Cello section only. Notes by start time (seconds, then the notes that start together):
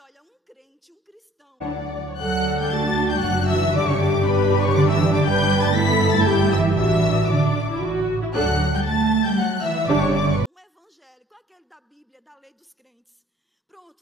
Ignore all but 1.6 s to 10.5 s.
Already playing: F#3
2.21 F#3
2.60 G3
2.73 A3
3.11 G3
3.24 F#3
3.50 E3
3.75 D3
3.88 C#3
4.01 D3
4.26 B2
4.64 C#3
4.76 D3
4.90 E3
5.14 D3
5.26 G3
5.64 A3
5.76 B3
6.14 A3
6.27 G3
6.53 E3
6.79 E3
7.30 D3
8.36 F#3
8.74 G3
8.86 A3
9.24 G3
9.38 F#3
9.63 E3
9.88 D3
10.01 C#3
10.14 D3
10.38 B2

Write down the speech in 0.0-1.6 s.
Olha, um crente, um cristão,